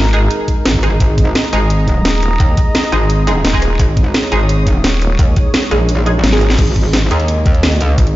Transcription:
0.00 0.29 G#1 loud
0.00 6.55 G#3 medium
0.00 6.55 D#4 medium
0.00 6.59 D#4 medium
0.00 6.59 G#4 medium
0.00 0.99 A#4 medium
0.04 cross-stick soft
0.13 0.18 G#3 medium
0.13 0.18 D#4 medium
0.13 0.18 G#4 loud
0.13 closed hi-hat medium
0.31 closed hi-hat medium
0.48 kick medium
0.48 closed hi-hat medium
0.66 0.99 G#1 loud
0.66 snare loud
0.66 closed hi-hat medium
0.74 kick medium
0.79 0.88 G#3 medium
0.79 0.88 D#4 medium
0.79 0.88 G#4 medium
0.79 3.60 A#5 medium
0.79 cross-stick medium
0.79 closed hi-hat medium
1.00 1.34 G#1 loud
1.00 3.78 D#5 medium
1.00 kick loud
1.00 closed hi-hat medium
1.18 kick loud
1.18 closed hi-hat medium
1.35 snare loud
1.35 closed hi-hat medium
1.44 cross-stick soft
1.53 2.04 G#1 loud
1.53 1.60 G#3 medium
1.53 1.60 D#4 medium
1.53 1.60 G#4 medium
1.53 closed hi-hat medium
1.70 closed hi-hat medium
1.88 kick medium
1.88 closed hi-hat medium
2.05 2.39 D#1 loud
2.05 snare loud
2.05 closed hi-hat medium
2.22 closed hi-hat medium
2.40 2.56 D#2 loud
2.40 kick loud
2.40 closed hi-hat medium
2.57 kick loud
2.57 closed hi-hat medium
2.75 snare loud
2.75 closed hi-hat medium
2.84 cross-stick soft
2.92 3.43 G#1 loud
2.92 2.97 G#3 medium
2.92 2.97 D#4 medium
2.92 2.97 G#4 loud
2.92 closed hi-hat medium
3.10 closed hi-hat medium
3.27 3.32 G#3 loud
3.27 3.32 D#4 medium
3.27 3.32 G#4 loud
3.27 closed hi-hat medium
3.45 3.78 D#1 loud
3.45 snare loud
3.45 closed hi-hat medium
3.53 4.30 G#3 loud
3.53 4.30 D#4 medium
3.53 4.30 G#4 loud
3.53 kick medium
3.58 6.39 D#6 medium
3.58 cross-stick medium
3.58 closed hi-hat medium
3.79 4.13 G#1 medium
3.79 6.57 C#5 medium
3.79 kick loud
3.79 closed hi-hat medium
3.97 kick loud
3.97 closed hi-hat medium
4.14 snare loud
4.14 closed hi-hat loud
4.23 cross-stick soft
4.32 4.83 G#1 loud
4.32 4.40 G#3 medium
4.32 4.39 D#4 medium
4.32 4.40 G#4 loud
4.32 closed hi-hat medium
4.49 closed hi-hat loud
4.67 kick medium
4.67 closed hi-hat medium
4.84 5.18 D#1 loud
4.84 snare loud
4.84 closed hi-hat loud
5.02 closed hi-hat medium
5.19 5.35 D#2 loud
5.19 kick loud
5.19 closed hi-hat loud
5.36 kick loud
5.36 closed hi-hat medium
5.54 snare loud
5.54 closed hi-hat loud
5.63 cross-stick soft
5.71 6.22 A#1 loud
5.71 5.76 G#3 medium
5.71 5.76 D#4 medium
5.71 5.76 G#4 loud
5.71 closed hi-hat medium
5.89 closed hi-hat loud
6.06 6.11 G#3 medium
6.06 6.11 D#4 medium
6.06 6.11 G#4 loud
6.06 closed hi-hat medium
6.24 6.57 G#1 loud
6.24 snare loud
6.24 closed hi-hat loud
6.24 high tom medium
6.32 6.57 G#3 loud
6.32 6.57 D#4 medium
6.32 6.57 G#4 loud
6.32 snare medium
6.41 cross-stick medium
6.41 closed hi-hat medium
6.50 snare medium
6.58 7.09 G#1 loud
6.58 8.15 G#3 medium
6.58 8.15 D#4 medium
6.58 8.15 D#5 medium
6.58 kick loud
6.58 closed hi-hat medium
6.58 crash loud
6.67 closed hi-hat soft
6.76 kick medium
6.76 closed hi-hat medium
6.93 snare loud
6.93 closed hi-hat loud
7.02 cross-stick soft
7.11 7.72 D#2 loud
7.11 7.19 G#3 medium
7.11 7.19 D#4 medium
7.11 7.19 G#4 medium
7.11 closed hi-hat medium
7.20 closed hi-hat soft
7.28 closed hi-hat loud
7.46 kick loud
7.46 closed hi-hat medium
7.54 closed hi-hat soft
7.63 snare loud
7.63 closed hi-hat loud
7.72 7.97 D2 loud
7.72 closed hi-hat soft
7.81 closed hi-hat medium
7.98 8.15 G#1 medium
7.98 kick loud
7.98 closed hi-hat medium
8.07 closed hi-hat soft

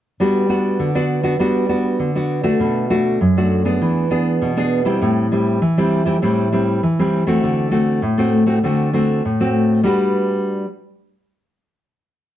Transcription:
0.20 0.77 G3 medium
0.20 0.45 B3 medium
0.20 0.45 D4 medium
0.20 0.46 F#4 medium
0.49 0.90 B3 medium
0.49 0.90 D4 medium
0.49 0.90 F#4 medium
0.79 1.37 D3 medium
0.95 1.20 B3 medium
0.95 1.20 D4 medium
0.95 1.20 F#4 medium
1.23 1.34 B3 medium
1.23 1.34 D4 medium
1.23 1.35 F#4 medium
1.39 1.97 G3 medium
1.39 1.65 B3 medium
1.39 1.65 D4 medium
1.39 1.65 F#4 medium
1.69 2.10 B3 medium
1.69 2.10 D4 soft
1.69 2.10 F#4 medium
1.99 2.57 D3 medium
2.15 2.40 B3 medium
2.15 2.41 D4 medium
2.15 2.41 F#4 medium
2.43 2.84 A3 medium
2.43 2.85 D4 medium
2.43 2.85 F#4 medium
2.60 3.17 B2 medium
2.90 3.18 A3 medium
2.90 3.19 D4 medium
2.90 3.18 F#4 medium
3.21 3.78 F#2 medium
3.37 3.61 A3 medium
3.37 3.61 D4 medium
3.37 3.62 F#4 medium
3.65 4.05 B3 medium
3.65 4.06 D4 medium
3.65 4.06 G#4 medium
3.81 4.38 E3 medium
4.10 4.51 B3 medium
4.10 4.51 D4 medium
4.10 4.51 G#4 medium
4.42 4.98 B2 medium
4.57 4.81 B3 medium
4.57 4.82 D4 medium
4.57 4.82 G#4 medium
4.85 5.26 G3 medium
4.85 5.26 C4 medium
4.85 5.26 E4 medium
5.02 5.58 A2 medium
5.32 5.59 G3 soft
5.32 5.60 C4 soft
5.32 5.60 E4 medium
5.62 6.18 E3 medium
5.78 6.02 G3 medium
5.78 6.02 C4 medium
5.78 6.02 E4 medium
6.05 6.16 G3 medium
6.05 6.16 C4 medium
6.05 6.16 E4 medium
6.22 6.79 A2 medium
6.22 6.47 G3 medium
6.22 6.47 C4 medium
6.22 6.47 E4 medium
6.52 6.80 G3 soft
6.52 6.80 C4 soft
6.52 6.81 E4 medium
6.83 7.39 E3 medium
6.99 7.23 G3 medium
6.99 7.23 C4 medium
6.99 7.23 E4 medium
7.27 7.67 A3 medium
7.27 7.67 C4 medium
7.27 7.67 F#4 medium
7.43 8.00 D3 medium
7.71 8.00 A3 soft
7.71 8.00 C4 medium
7.71 8.00 F#4 medium
8.02 8.59 A2 medium
8.18 8.43 A3 medium
8.18 8.43 C4 medium
8.18 8.43 F#4 medium
8.46 8.57 A3 medium
8.46 8.57 C4 medium
8.46 8.57 F#4 medium
8.63 9.20 D3 medium
8.63 8.88 A3 medium
8.63 8.89 C4 medium
8.63 8.89 F#4 medium
8.93 9.21 A3 soft
8.93 9.21 C4 medium
8.93 9.22 F#4 medium
9.25 9.81 A2 medium
9.40 9.79 A3 medium
9.40 9.80 C4 medium
9.40 9.80 F#4 medium
9.83 10.65 G3 medium
9.83 10.65 D4 medium
9.83 10.65 F#4 medium
9.83 10.65 B4 medium

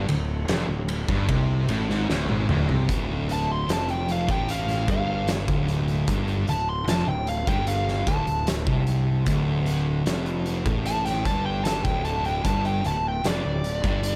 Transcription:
0.09 0.46 D1 medium
0.09 0.40 D2 medium
0.09 ride medium
0.48 0.67 F1 loud
0.48 0.68 F2 loud
0.48 snare loud
0.48 ride medium
0.68 1.06 D1 medium
0.68 1.01 D2 medium
0.88 ride medium
1.08 1.27 G1 loud
1.08 1.28 G2 loud
1.08 kick loud
1.29 1.66 C2 loud
1.29 1.68 C3 loud
1.29 kick loud
1.29 ride loud
1.69 1.87 A1 loud
1.69 1.88 A2 loud
1.69 ride medium
1.89 2.07 G#1 loud
1.89 2.08 G#2 loud
1.89 snare soft
2.09 2.28 D1 medium
2.09 2.28 D2 loud
2.09 snare medium
2.29 2.48 G#1 medium
2.29 2.48 G#2 loud
2.29 high tom medium
2.49 2.68 D1 loud
2.49 2.68 D2 loud
2.49 mid tom loud
2.69 2.88 C2 loud
2.69 2.88 C3 loud
2.69 floor tom medium
2.89 3.65 D1 medium
2.89 3.68 D2 loud
2.89 kick loud
2.89 closed hi-hat medium
3.29 3.50 A5 loud
3.29 closed hi-hat medium
3.52 3.70 C6 medium
3.68 4.24 F1 loud
3.68 4.27 F2 loud
3.68 snare loud
3.68 closed hi-hat loud
3.73 3.90 A5 medium
3.89 4.09 G5 medium
3.89 closed hi-hat soft
4.09 4.30 F5 medium
4.09 closed hi-hat medium
4.29 4.85 A1 loud
4.29 4.88 A2 loud
4.29 4.49 G5 medium
4.29 kick loud
4.29 closed hi-hat soft
4.49 4.88 F5 medium
4.49 closed hi-hat loud
4.68 snare soft
4.68 closed hi-hat soft
4.88 5.44 G1 loud
4.88 5.47 G2 loud
4.88 5.28 F5 loud
4.88 kick loud
4.88 closed hi-hat medium
5.28 snare loud
5.28 closed hi-hat loud
5.48 6.04 D1 medium
5.48 6.07 D2 loud
5.48 kick loud
5.48 closed hi-hat soft
5.68 closed hi-hat medium
5.88 closed hi-hat soft
6.08 6.45 G1 medium
6.08 6.47 G2 loud
6.08 kick loud
6.08 closed hi-hat medium
6.28 closed hi-hat soft
6.47 6.85 D1 medium
6.47 6.80 D2 medium
6.47 6.68 A5 loud
6.47 closed hi-hat medium
6.69 6.88 C6 medium
6.87 7.06 F1 loud
6.87 7.07 F2 loud
6.87 7.07 A5 medium
6.87 snare loud
6.87 closed hi-hat loud
7.07 7.44 D1 medium
7.07 7.40 D2 medium
7.07 7.27 G5 medium
7.27 7.48 F5 medium
7.27 closed hi-hat medium
7.47 8.03 G1 loud
7.47 8.06 G2 loud
7.47 7.67 G5 medium
7.47 kick loud
7.47 closed hi-hat soft
7.67 8.06 F5 medium
7.67 closed hi-hat loud
7.88 snare soft
8.07 8.26 D1 loud
8.07 8.26 D2 loud
8.07 8.46 A5 loud
8.07 kick loud
8.07 closed hi-hat medium
8.27 8.64 D1 medium
8.27 8.59 D2 medium
8.27 closed hi-hat soft
8.47 snare loud
8.47 closed hi-hat loud
8.67 9.23 C2 medium
8.67 9.26 C3 loud
8.67 kick loud
8.87 closed hi-hat medium
9.26 10.02 D1 loud
9.26 10.05 D2 loud
9.26 kick loud
9.26 closed hi-hat loud
9.66 closed hi-hat medium
10.06 10.62 F1 medium
10.06 10.65 F2 loud
10.06 snare loud
10.06 closed hi-hat loud
10.26 closed hi-hat soft
10.46 closed hi-hat medium
10.65 11.22 A1 loud
10.65 11.25 A2 loud
10.65 kick loud
10.65 closed hi-hat soft
10.86 11.05 A5 loud
10.86 closed hi-hat loud
11.06 11.25 G5 medium
11.06 snare soft
11.06 closed hi-hat soft
11.25 11.81 G1 loud
11.25 11.84 G2 loud
11.25 11.45 A5 medium
11.25 kick loud
11.25 closed hi-hat medium
11.45 11.64 G5 medium
11.64 11.84 A5 loud
11.64 snare loud
11.64 closed hi-hat loud
11.85 12.41 D1 medium
11.85 12.44 D2 loud
11.85 12.04 G5 medium
11.85 kick loud
11.85 closed hi-hat soft
12.05 12.24 A5 medium
12.05 closed hi-hat medium
12.25 12.44 G5 medium
12.25 closed hi-hat soft
12.45 12.82 G1 medium
12.45 12.84 G2 loud
12.45 12.64 A5 loud
12.45 kick loud
12.45 closed hi-hat medium
12.65 12.85 G5 medium
12.65 closed hi-hat soft
12.84 13.22 D1 medium
12.84 13.17 D2 medium
12.84 13.05 A5 medium
12.84 closed hi-hat medium
13.08 13.26 G5 medium
13.24 13.43 F1 medium
13.24 13.44 F2 loud
13.24 14.16 D5 loud
13.24 snare loud
13.24 closed hi-hat loud
13.45 13.82 D1 medium
13.45 13.77 D2 medium
13.64 closed hi-hat medium
13.84 14.16 G1 loud
13.84 14.16 G2 loud
13.84 kick loud
13.84 closed hi-hat soft
14.03 closed hi-hat loud

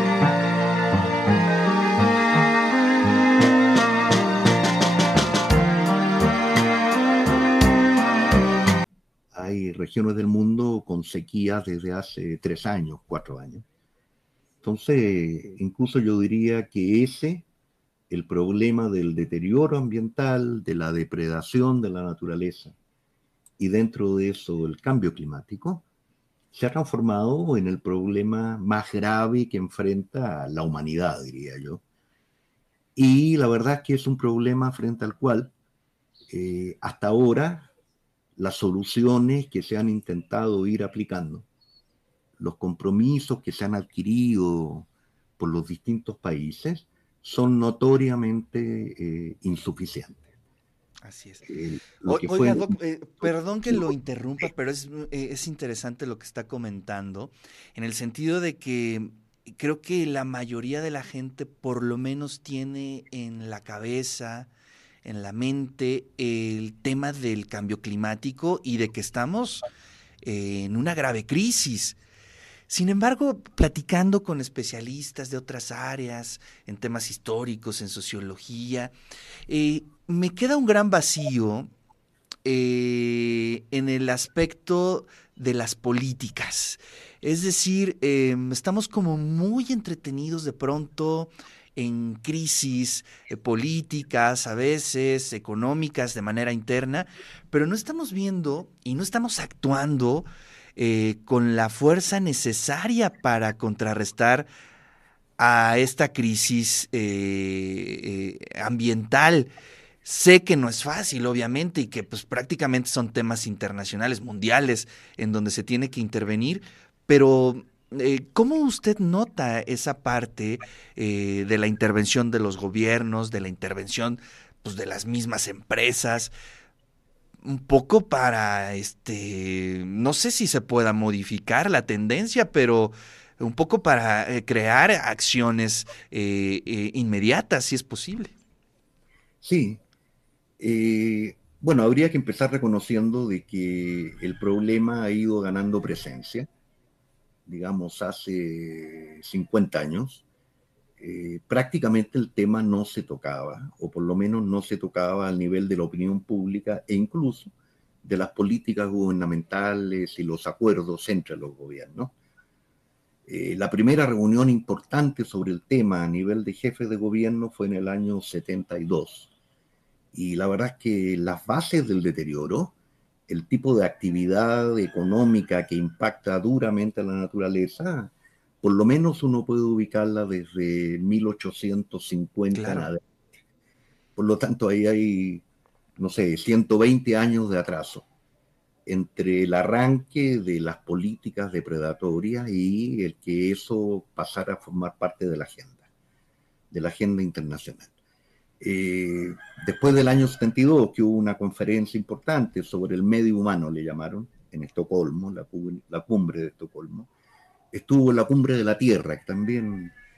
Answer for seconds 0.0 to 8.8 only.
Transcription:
0.00 0.21 A#2 medium
0.00 0.57 F3 soft
0.00 0.25 G3 medium
0.00 0.40 A#3 soft
0.00 1.25 D4 medium
0.00 3.35 A#4 soft
0.00 1.23 F5 soft
0.00 1.23 A#5 medium
0.06 0.22 D4 soft
0.21 1.35 A#2 medium
0.21 0.29 D3 medium
0.21 1.02 F3 medium
0.21 0.75 D4 medium
0.40 1.47 A#3 soft
0.58 0.93 F3 soft
0.76 1.09 D4 medium
0.92 1.00 G2 medium
0.92 1.36 F3 soft
1.11 1.28 D4 medium
1.27 1.35 G#2 medium
1.27 1.66 F3 medium
1.27 4.42 D#4 medium
1.27 1.81 G#4 medium
1.27 3.36 G#5 medium
1.27 3.37 A#5 medium
1.47 2.52 D#4 soft
1.65 1.99 G3 medium
1.65 1.99 A#3 soft
1.82 2.16 G#4 soft
1.98 2.06 G#2 medium
1.98 2.70 A#3 soft
1.98 2.73 A#3 medium
2.17 2.34 G#4 soft
2.33 2.41 D#3 medium
2.33 3.47 G#3 medium
2.33 2.86 G#4 soft
2.53 3.40 D#4 soft
2.70 3.06 A#3 soft
2.70 3.05 C4 medium
2.87 3.22 G#4 soft
3.04 3.12 G#2 medium
3.04 3.57 A#3 soft
3.04 3.79 C4 medium
3.23 3.40 G#4 soft
3.39 3.47 A#2 medium
3.39 4.44 A#2 medium
3.39 3.92 D#4 medium
3.39 4.44 A#4 soft
3.39 4.44 F5 medium
3.39 5.48 A#5 medium
3.39 snare soft
3.57 4.63 A#3 soft
3.75 4.11 F3 soft
3.75 4.13 A#3 medium
3.75 snare soft
3.93 4.27 D#4 soft
4.09 4.17 A#2 medium
4.09 4.81 F3 soft
4.09 4.49 G3 medium
4.09 snare medium
4.29 4.45 D#4 soft
4.45 4.53 A#2 medium
4.45 5.58 A#2 medium
4.45 5.25 F3 medium
4.45 5.50 D4 medium
4.45 4.96 D4 soft
4.45 5.50 C5 soft
4.45 7.59 F5 soft
4.45 snare medium
4.63 5.58 C4 soft
4.63 snare medium
4.81 5.15 F3 soft
4.81 snare medium
4.98 5.32 D4 soft
4.98 snare medium
5.15 5.23 D2 medium
5.15 5.86 F3 soft
5.15 snare medium
5.33 5.50 D4 soft
5.33 snare medium
5.50 5.58 D#2 medium
5.50 6.60 D#3 medium
5.50 5.89 F3 medium
5.50 8.84 D#4 medium
5.50 6.01 F4 medium
5.50 7.60 A#4 medium
5.50 7.59 G5 medium
5.50 kick medium
5.50 closed hi-hat medium
5.68 6.72 A#3 soft
5.86 6.21 G3 soft
5.86 6.25 G3 medium
5.86 closed hi-hat soft
6.02 6.37 F4 soft
6.20 6.29 D#2 medium
6.20 6.92 G3 soft
6.20 6.96 A#3 medium
6.20 closed hi-hat soft
6.38 6.56 F4 soft
6.55 6.63 A#2 medium
6.55 7.09 F4 soft
6.55 cross-stick medium
6.55 closed hi-hat medium
6.74 7.69 A#3 soft
6.91 7.27 G3 soft
6.91 7.27 C4 medium
6.91 closed hi-hat soft
7.10 7.44 F4 medium
7.26 7.34 D2 medium
7.26 7.97 G3 soft
7.26 7.99 C4 medium
7.26 closed hi-hat soft
7.45 7.62 F4 medium
7.60 7.70 C2 medium
7.60 8.65 C3 medium
7.60 8.14 D#4 medium
7.60 8.84 G4 soft
7.60 8.84 C5 medium
7.60 8.84 G5 medium
7.60 kick medium
7.60 closed hi-hat medium
7.80 8.84 C4 soft
7.97 8.30 G3 soft
7.97 8.36 A#3 medium
7.97 closed hi-hat soft
8.14 8.49 D#4 soft
8.31 8.40 C2 medium
8.31 8.84 G3 soft
8.31 8.70 G3 medium
8.31 kick medium
8.31 closed hi-hat soft
8.49 8.67 D#4 soft
8.66 8.74 G2 medium
8.66 8.84 C3 medium
8.66 8.84 F3 medium
8.66 8.84 D#4 medium
8.66 cross-stick medium
8.66 closed hi-hat medium

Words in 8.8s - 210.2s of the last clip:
Hay regiones del mundo con sequías desde hace tres años, cuatro años. Entonces, incluso yo diría que ese, el problema del deterioro ambiental, de la depredación de la naturaleza y dentro de eso el cambio climático, se ha transformado en el problema más grave que enfrenta la humanidad, diría yo. Y la verdad es que es un problema frente al cual eh, hasta ahora las soluciones que se han intentado ir aplicando, los compromisos que se han adquirido por los distintos países, son notoriamente eh, insuficientes. Así es. Eh, oiga, eh, perdón que lo interrumpa, pero es, es, interesante lo que está comentando, en el sentido de que creo que la mayoría de la gente por lo menos tiene en la cabeza, en la mente, el tema del cambio climático y de que estamos en una grave crisis. Sin embargo, platicando con especialistas de otras áreas, en temas históricos, en sociología, eh, me queda un gran vacío eh, en el aspecto de las políticas. Es decir, estamos como muy entretenidos de pronto en crisis eh, políticas, a veces económicas de manera interna, pero no estamos viendo y no estamos actuando eh, con la fuerza necesaria para contrarrestar a esta crisis eh, ambiental. Sé que no es fácil, obviamente, y que pues prácticamente son temas internacionales, mundiales, en donde se tiene que intervenir, pero ¿cómo usted nota esa parte de la intervención de los gobiernos, de la intervención pues, de las mismas empresas? un poco para, este, no sé si se pueda modificar la tendencia, pero un poco para eh, crear acciones eh, eh, inmediatas, si es posible. Sí. bueno, habría que empezar reconociendo de que el problema ha ido ganando presencia, digamos, hace 50 años. prácticamente el tema no se tocaba, o por lo menos no se tocaba al nivel de la opinión pública e incluso de las políticas gubernamentales y los acuerdos entre los gobiernos. Eh, la primera reunión importante sobre el tema a nivel de jefes de gobierno fue en el año 72. Y la verdad es que las bases del deterioro, el tipo de actividad económica que impacta duramente a la naturaleza, por lo menos uno puede ubicarla desde 1850 en adelante. Por lo tanto, ahí hay no sé, 120 años de atraso entre el arranque de las políticas depredatorias y el que eso pasara a formar parte de la agenda, de la agenda internacional. Eh, después del año 72, que hubo una conferencia importante sobre el medio humano, le llamaron, en Estocolmo, la, la cumbre de Estocolmo, estuvo la cumbre de la Tierra, que también